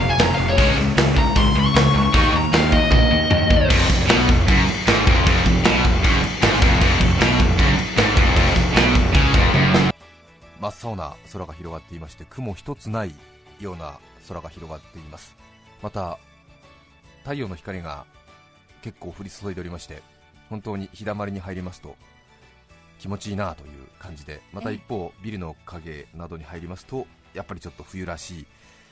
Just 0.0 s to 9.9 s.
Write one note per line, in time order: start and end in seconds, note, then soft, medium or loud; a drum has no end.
0.00 0.11 F1 medium
0.00 0.17 F2 medium
0.00 0.17 C3 medium
0.09 0.20 G#5 loud
0.18 0.30 F1 medium
0.18 0.36 F2 medium
0.18 0.37 C3 medium
0.18 0.33 A#5 medium
0.18 snare loud
0.18 open hi-hat medium
0.35 0.59 F1 loud
0.35 0.56 F2 medium
0.35 0.56 C3 medium
0.35 0.46 F5 medium
0.49 0.66 C#5 loud
0.57 0.70 C#2 loud
0.57 0.76 C#3 loud
0.57 0.76 G#3 loud
0.57 0.76 C#4 medium
0.57 kick loud
0.57 open hi-hat medium
0.77 0.89 C#2 medium
0.77 0.95 C#3 medium
0.77 0.95 G#3 medium
0.77 snare soft
0.96 1.21 C#2 medium
0.96 1.15 C#3 medium
0.96 1.15 G#3 medium
0.96 snare loud
0.96 open hi-hat medium
1.16 1.34 C#3 medium
1.16 1.34 G#3 medium
1.16 1.37 A#5 loud
1.16 kick medium
1.36 1.48 G#1 loud
1.36 1.53 C#3 medium
1.36 1.54 G#3 loud
1.36 1.55 C6 loud
1.36 kick loud
1.36 open hi-hat medium
1.54 1.67 C#2 medium
1.54 1.73 C#3 medium
1.54 1.73 G#3 medium
1.59 2.33 C#6 medium
1.74 1.87 C#2 loud
1.74 1.92 C#3 medium
1.74 1.92 G#3 medium
1.74 snare loud
1.74 open hi-hat medium
1.95 2.07 C#2 loud
1.95 2.12 C#3 medium
1.95 2.12 G#3 medium
2.13 2.26 D#2 loud
2.13 2.32 D#3 medium
2.13 2.32 A#3 loud
2.13 2.32 D#4 loud
2.13 kick loud
2.13 open hi-hat medium
2.33 2.45 D#2 medium
2.33 2.51 D#3 medium
2.33 2.51 A#3 medium
2.33 2.54 A#5 loud
2.53 2.77 D#2 loud
2.53 2.71 D#3 medium
2.53 2.71 A#3 medium
2.53 2.72 F5 loud
2.53 snare loud
2.53 open hi-hat medium
2.72 2.90 D#3 medium
2.72 2.90 A#3 medium
2.72 2.90 D#5 medium
2.72 kick medium
2.91 3.04 A#1 medium
2.91 3.09 D#3 medium
2.91 3.10 A#3 medium
2.91 3.67 D#5 loud
2.91 kick loud
2.91 high tom medium
3.11 3.24 D#2 medium
3.11 3.29 D#3 medium
3.11 3.29 A#3 medium
3.30 3.43 D#2 medium
3.30 3.48 D#3 medium
3.30 3.48 A#3 medium
3.30 mid tom loud
3.50 3.62 D#2 loud
3.50 3.68 D#3 medium
3.50 3.68 A#3 medium
3.50 kick loud
3.70 3.88 F1 loud
3.70 3.89 F2 loud
3.70 kick loud
3.70 crash loud
3.70 crash medium
3.81 snare soft
3.89 4.08 F1 medium
3.89 4.05 F2 medium
3.89 kick medium
3.89 crash medium
4.08 4.27 B1 medium
4.08 4.27 B2 loud
4.08 snare loud
4.08 crash medium
4.29 4.47 F1 medium
4.29 4.45 F2 medium
4.29 kick loud
4.29 crash medium
4.48 4.66 F#1 medium
4.48 4.67 F#2 loud
4.48 kick loud
4.48 crash medium
4.68 muted picked electric bass stroke soft
4.68 muted overdriven electric guitar stroke soft
4.68 muted distorted electric guitar stroke soft
4.68 crash medium
4.87 5.05 G#1 loud
4.87 5.06 G#2 loud
4.87 snare loud
4.87 crash medium
5.07 5.25 F1 loud
5.07 5.25 F2 loud
5.07 kick loud
5.07 crash medium
5.26 5.44 F1 loud
5.26 5.45 F2 loud
5.26 kick loud
5.26 crash medium
5.37 snare soft
5.46 5.63 F1 medium
5.46 5.61 F2 medium
5.46 kick medium
5.46 crash medium
5.64 5.83 B1 medium
5.64 5.83 B2 loud
5.64 snare loud
5.64 crash medium
5.84 6.02 F1 medium
5.84 6.01 F2 medium
5.84 kick medium
5.84 crash medium
6.03 6.22 F#1 medium
6.03 6.22 F#2 loud
6.03 kick loud
6.03 crash medium
6.22 muted distorted electric guitar stroke medium
6.22 muted picked electric bass stroke soft
6.22 muted overdriven electric guitar stroke medium
6.22 crash medium
6.42 6.61 G#1 medium
6.42 6.61 G#2 loud
6.42 snare loud
6.42 crash loud
6.62 6.80 F1 loud
6.62 6.80 F2 loud
6.62 kick loud
6.62 crash medium
6.81 6.99 F1 loud
6.81 7.00 F2 loud
6.81 kick loud
6.81 crash medium
7.00 7.18 F1 medium
7.00 7.17 F2 medium
7.00 kick medium
7.00 crash medium
7.21 7.38 B1 medium
7.21 7.39 B2 loud
7.21 snare loud
7.21 crash medium
7.39 7.57 F1 medium
7.39 7.55 F2 medium
7.39 kick loud
7.39 crash medium
7.59 7.77 F#1 medium
7.59 7.78 F#2 loud
7.59 kick medium
7.59 crash medium
7.76 muted distorted electric guitar stroke medium
7.76 muted picked electric bass stroke soft
7.76 muted overdriven electric guitar stroke medium
7.76 crash medium
7.97 8.15 G#1 loud
7.97 8.17 G#2 loud
7.97 snare loud
7.97 crash medium
8.17 8.35 F1 loud
8.17 8.36 F2 medium
8.17 kick loud
8.17 crash medium
8.36 8.55 F1 loud
8.36 8.55 F2 loud
8.36 kick loud
8.36 crash medium
8.48 snare soft
8.55 8.74 F1 medium
8.55 8.72 F2 medium
8.55 kick medium
8.55 snare soft
8.55 crash medium
8.75 8.93 B1 medium
8.75 8.95 B2 loud
8.75 snare loud
8.75 crash medium
8.95 9.13 F1 medium
8.95 9.11 F2 medium
8.95 kick loud
8.95 crash medium
9.14 9.32 C#2 medium
9.14 9.34 C#3 loud
9.14 kick loud
9.14 crash medium
9.34 9.52 F1 medium
9.34 9.53 F2 loud
9.34 kick loud
9.34 crash medium
9.53 9.89 F#1 medium
9.53 9.91 F#2 loud
9.53 high tom medium
9.74 snare loud